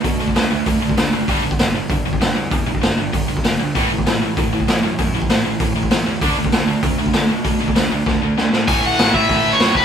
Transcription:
<<
  \new Staff \with { instrumentName = "Overdriven electric guitar" } { \time 4/4 \key a \major \tempo 4 = 194 r1 | r1 | r1 | r1 |
r1 | r1 | r1 | gis''8 fis''4 e''4~ e''16 cis''8. b'8 | }
  \new Staff \with { instrumentName = "Distorted electric guitar" } { \clef bass \time 4/4 \key a \major <d a>8 <d a>8 <d a>8 <d a>8 <d a>8 <d a>8 <d a>8 <d a>8 | <g, d g>8 <g, d>8 <g, d>8 <g, d>8 <g, d>8 <g, d>8 <g, d>8 <g, d>8 | <g, d>8 <g, d>8 <g, d>8 <g, d>8 <g, d>8 <g, d>8 <g, d>8 <g, d>8 | <a, e a>8 <a, e>8 <a, e>8 <a, e>8 <a, e>8 <a, e>8 <a, e>8 <a, e>8 |
<a, e>8 <a, e>8 <a, e>8 <a, e>8 <a, e>8 <a, e>8 <a, e>8 <a, e>8 | <d a d'>8 <d a>8 <d a>8 <d a>8 <d a>8 <d a>8 <d a>8 <d a>8 | <d a>8 <d a>8 <d a>8 <d a>8 <d a>8 <d a>8 <d a>8 <d a>8 | <a, e a>4. <a, e a>2~ <a, e a>8 | }
  \new Staff \with { instrumentName = "Distorted electric guitar" } { \clef bass \time 4/4 \key a \major <d a>8 <d a>8 <d a>8 <d a>8 <d a>8 <d a>8 <d a>8 <d a>8 | <g, d g>8 <g, d>8 <g, d>8 <g, d>8 <g, d>8 <g, d>8 <g, d>8 <g, d>8 | <g, d>8 <g, d>8 <g, d>8 <g, d>8 <g, d>8 <g, d>8 <g, d>8 <g, d>8 | <a, e a>8 <a, e>8 <a, e>8 <a, e>8 <a, e>8 <a, e>8 <a, e>8 <a, e>8 |
<a, e>8 <a, e>8 <a, e>8 <a, e>8 <a, e>8 <a, e>8 <a, e>8 <a, e>8 | <d a d'>8 <d a>8 <d a>8 <d a>8 <d a>8 <d a>8 <d a>8 <d a>8 | <d a>8 <d a>8 <d a>8 <d a>8 <d a>8 <d a>8 <d a>8 <d a>8 | <a, e a>4. <a, e a>4. <a, e a>4 | }
  \new Staff \with { instrumentName = "Picked electric bass" } { \clef bass \time 4/4 \key a \major b,4 d,8 d,8 d,8 d,8 d,8 fis,,8 | g,,8 g,,8 g,,4 g,,4 g,8 e,8 | e,4 g,,8 g,,8 g,,8 g,,8 g,,8 d,8 | a,,8 a,,8 a,,4 a,,4 a,8 fis,8 |
fis,4 a,,8 a,,8 a,,8 a,,8 a,,8 e,8 | d,8 d,8 d,4 d,4 d8 b,8 | b,4 d,8 d,8 d,8 d,8 d,8 a,8 | a,,8 a,,8 a,,8 a,,8 a,,8 a,,8 fis,8 fis,,8 | }
  \new DrumStaff \with { instrumentName = "Drums" } \drummode { \time 4/4 <hho bd>8. bd16 <hho sn>4 <hho bd>8. bd16 <hho sn>4 | <hho bd>8. bd16 <hho sn>4 <hho bd>8. bd16 <hho sn>4 | <hho bd>8. bd16 <hho sn>4 <hho bd>8. bd16 <hho sn>4 | <hho bd>8. bd16 <hho sn>4 <hho bd>8. bd16 <hho sn>4 |
<hho bd>8. bd16 <hho sn>4 <hho bd>8. bd16 <hho sn>4 | <hho bd>8. bd16 <hho sn>4 <hho bd>8. bd16 <hho sn>4 | <hho bd>8. bd16 <hho sn>4 <bd sn>4 sn8 sn8 | <hho bd>4 <hho sn>8 bd8 <hho bd>4 <hho sn>8 bd8 | }
>>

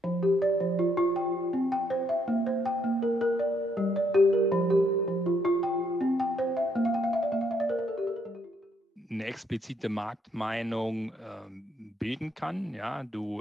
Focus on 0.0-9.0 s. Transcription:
<<
  \new Staff \with { instrumentName = "Balafon" } { \time 12/8 \key c \mixolydian \tempo 4. = 107 << { r8 g'8 d''4 f'4 g''4. g''4 e''8~ | e''8 c''8 g''4 bes'4 d''4. d''4 bes'8~ | bes'8 g'4. f'4 g''4. g''4 e''8~ | e''8 r1 r4. | } \\ { r1. | r1. | r1. | r16 f''16 g''16 f''16 e''16 d''16 e''16 f''16 e''16 d''16 c''16 bes'16 a'16 g'16 a'16 bes'16 a'16 g'16 f'16 g'16 a'16 g'16 f'16 e'16 | } >> }
  \new Staff \with { instrumentName = "Balafon" } { \time 12/8 \key c \mixolydian f4 r8 f4 f'8 r4 c'4 c''4 | bes4 r8 bes4 bes'8 r4 g4 g'4 | f4 r8 f4 f'8 r4 c'4 c''4 | bes4 r8 bes4 bes'8 r4 g4 g'4 | }
>>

